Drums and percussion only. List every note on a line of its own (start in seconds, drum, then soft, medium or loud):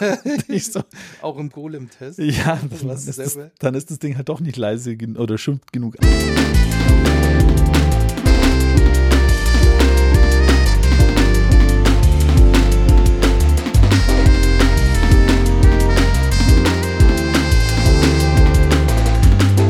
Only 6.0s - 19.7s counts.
6.02 kick loud
6.02 closed hi-hat loud
6.02 ride loud
6.12 snare soft
6.20 closed hi-hat medium
6.20 ride medium
6.20 shaker medium
6.37 snare loud
6.37 closed hi-hat loud
6.37 ride medium
6.45 snare soft
6.54 kick medium
6.54 closed hi-hat medium
6.54 open hi-hat medium
6.54 shaker medium
6.63 closed hi-hat soft
6.71 closed hi-hat loud
6.71 ride medium
6.80 snare medium
6.89 kick loud
6.89 closed hi-hat medium
6.89 ride medium
6.89 shaker medium
6.97 ride soft
7.05 snare loud
7.05 closed hi-hat medium
7.05 ride medium
7.14 snare medium
7.23 snare loud
7.23 closed hi-hat medium
7.23 ride medium
7.23 shaker medium
7.32 snare soft
7.40 kick loud
7.40 closed hi-hat medium
7.40 ride medium
7.49 snare soft
7.57 kick medium
7.57 closed hi-hat medium
7.57 ride medium
7.57 shaker medium
7.66 closed hi-hat soft
7.74 snare loud
7.74 closed hi-hat loud
7.74 ride medium
7.92 snare medium
7.92 closed hi-hat medium
7.92 ride medium
7.92 shaker medium
8.00 closed hi-hat soft
8.00 shaker soft
8.09 closed hi-hat loud
8.09 ride medium
8.17 snare medium
8.17 shaker soft
8.26 kick loud
8.26 snare soft
8.26 snare loud
8.26 closed hi-hat medium
8.26 ride medium
8.26 shaker medium
8.34 snare medium
8.34 snare soft
8.34 ride medium
8.38 snare medium
8.38 ride medium
8.43 snare loud
8.43 closed hi-hat medium
8.43 ride medium
8.52 closed hi-hat soft
8.60 closed hi-hat medium
8.60 ride medium
8.60 shaker medium
8.69 ride soft
8.77 kick loud
8.77 closed hi-hat loud
8.77 ride loud
8.86 snare medium
8.94 closed hi-hat medium
8.94 ride medium
8.94 ride bell medium
8.94 shaker medium
9.11 snare loud
9.11 closed hi-hat loud
9.11 ride medium
9.20 snare soft
9.29 kick medium
9.29 closed hi-hat medium
9.29 open hi-hat medium
9.29 ride bell medium
9.29 shaker medium
9.37 closed hi-hat soft
9.46 closed hi-hat loud
9.46 ride medium
9.54 snare soft
9.54 snare medium
9.63 kick loud
9.63 closed hi-hat medium
9.63 ride medium
9.63 ride bell medium
9.63 shaker medium
9.72 ride soft
9.80 snare loud
9.80 closed hi-hat loud
9.80 ride loud
9.89 snare medium
9.97 closed hi-hat medium
9.97 ride medium
9.97 ride bell medium
9.97 shaker medium
10.14 kick loud
10.14 closed hi-hat loud
10.14 ride medium
10.23 snare medium
10.31 closed hi-hat medium
10.31 ride medium
10.31 ride bell medium
10.31 shaker medium
10.48 snare loud
10.48 closed hi-hat loud
10.48 ride loud
10.66 snare medium
10.66 closed hi-hat medium
10.66 ride medium
10.66 ride bell medium
10.66 shaker medium
10.75 closed hi-hat soft
10.75 shaker soft
10.83 closed hi-hat loud
10.83 ride loud
10.92 snare medium
11.00 kick loud
11.00 closed hi-hat medium
11.00 ride medium
11.00 ride bell medium
11.00 shaker medium
11.09 snare soft
11.17 snare loud
11.17 closed hi-hat medium
11.17 ride medium
11.34 closed hi-hat medium
11.34 ride medium
11.34 ride bell medium
11.34 shaker medium
11.44 ride soft
11.52 kick loud
11.52 closed hi-hat medium
11.52 ride medium
11.60 snare medium
11.69 closed hi-hat medium
11.69 ride medium
11.69 ride bell medium
11.69 shaker medium
11.85 snare loud
11.85 closed hi-hat medium
11.85 ride loud
11.94 snare soft
12.03 kick medium
12.03 closed hi-hat medium
12.03 open hi-hat medium
12.03 ride bell medium
12.03 shaker medium
12.12 closed hi-hat soft
12.20 closed hi-hat medium
12.20 ride medium
12.29 snare medium
12.37 kick loud
12.37 closed hi-hat medium
12.37 ride medium
12.37 ride bell medium
12.37 shaker medium
12.46 ride soft
12.54 snare loud
12.54 closed hi-hat medium
12.54 ride medium
12.63 snare medium
12.72 closed hi-hat medium
12.72 ride medium
12.72 ride bell medium
12.72 shaker medium
12.89 kick loud
12.89 closed hi-hat medium
12.89 ride loud
12.97 snare soft
13.06 kick medium
13.06 closed hi-hat medium
13.06 ride medium
13.06 ride bell medium
13.06 shaker medium
13.23 snare loud
13.23 closed hi-hat medium
13.23 ride loud
13.40 snare medium
13.40 closed hi-hat medium
13.40 ride medium
13.40 ride bell medium
13.40 shaker medium
13.49 closed hi-hat soft
13.49 shaker soft
13.57 snare medium
13.57 closed hi-hat medium
13.57 ride medium
13.66 snare medium
13.74 kick loud
13.74 snare medium
13.74 closed hi-hat medium
13.74 ride medium
13.74 ride bell medium
13.74 shaker medium
13.83 snare loud
13.83 snare soft
13.83 ride medium
13.92 snare loud
13.92 closed hi-hat medium
14.00 snare soft
14.00 ride medium
14.09 snare loud
14.09 closed hi-hat medium
14.09 ride medium
14.09 ride bell medium
14.09 shaker medium
14.17 snare loud
14.17 ride medium
14.26 kick loud
14.26 closed hi-hat medium
14.26 ride loud
14.35 snare soft
14.43 closed hi-hat medium
14.43 ride medium
14.43 ride bell medium
14.43 shaker medium
14.60 snare loud
14.60 closed hi-hat medium
14.60 ride medium
14.69 snare soft
14.77 kick medium
14.77 closed hi-hat medium
14.77 open hi-hat medium
14.77 ride bell medium
14.77 shaker medium
14.86 closed hi-hat soft
14.95 closed hi-hat medium
14.95 ride medium
15.02 snare soft
15.02 snare medium
15.12 kick loud
15.12 closed hi-hat medium
15.12 ride medium
15.12 ride bell medium
15.12 shaker medium
15.21 ride soft
15.29 snare loud
15.29 closed hi-hat medium
15.29 ride medium
15.38 snare medium
15.46 closed hi-hat medium
15.46 ride medium
15.46 ride bell medium
15.46 shaker medium
15.63 kick loud
15.63 closed hi-hat loud
15.63 ride medium
15.72 snare soft
15.80 closed hi-hat medium
15.80 ride medium
15.80 ride bell medium
15.80 shaker medium
15.97 snare loud
15.97 closed hi-hat medium
15.97 ride medium
16.14 snare medium
16.14 closed hi-hat medium
16.14 ride medium
16.14 ride bell medium
16.14 shaker medium
16.23 closed hi-hat soft
16.23 shaker soft
16.32 closed hi-hat medium
16.32 ride medium
16.40 snare medium
16.49 kick loud
16.49 closed hi-hat medium
16.49 ride medium
16.49 ride bell medium
16.49 shaker medium
16.57 snare soft
16.65 snare loud
16.65 closed hi-hat medium
16.65 ride medium
16.83 closed hi-hat medium
16.83 ride medium
16.83 ride bell medium
16.83 shaker medium
16.91 ride soft
17.00 kick loud
17.00 closed hi-hat medium
17.00 ride medium
17.09 snare soft
17.17 closed hi-hat medium
17.17 ride medium
17.17 ride bell medium
17.17 shaker medium
17.34 snare loud
17.34 closed hi-hat loud
17.34 ride medium
17.43 snare soft
17.52 kick medium
17.52 closed hi-hat medium
17.52 open hi-hat medium
17.52 ride bell medium
17.52 shaker medium
17.60 closed hi-hat soft
17.68 closed hi-hat loud
17.68 ride medium
17.77 snare medium
17.86 kick loud
17.86 closed hi-hat medium
17.86 ride medium
17.86 ride bell medium
17.86 shaker medium
17.94 ride soft
18.03 snare loud
18.03 closed hi-hat loud
18.03 ride medium
18.12 snare medium
18.20 closed hi-hat medium
18.20 ride medium
18.20 ride bell medium
18.20 shaker medium
18.37 kick loud
18.37 closed hi-hat medium
18.37 ride medium
18.46 snare soft
18.54 kick medium
18.54 closed hi-hat medium
18.54 ride medium
18.54 ride bell medium
18.54 shaker medium
18.63 closed hi-hat soft
18.71 snare loud
18.71 closed hi-hat loud
18.71 ride medium
18.88 snare loud
18.88 closed hi-hat medium
18.88 ride medium
18.88 ride bell medium
18.88 shaker medium
18.97 snare loud
18.97 closed hi-hat soft
18.97 ride medium
18.97 shaker soft
19.05 snare loud
19.05 closed hi-hat loud
19.05 ride medium
19.15 ride medium
19.15 shaker soft
19.23 kick loud
19.23 snare soft
19.23 closed hi-hat medium
19.23 ride medium
19.23 ride bell medium
19.23 shaker medium
19.32 snare soft
19.40 snare loud
19.40 closed hi-hat loud
19.40 ride medium
19.49 closed hi-hat soft
19.57 snare loud
19.57 closed hi-hat medium
19.57 ride medium
19.57 ride bell medium
19.57 shaker medium
19.66 snare soft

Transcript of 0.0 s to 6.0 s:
so. Auch im Golem-Test. Ja, das ist das, dann ist das Ding halt doch nicht leise oder schimpft genug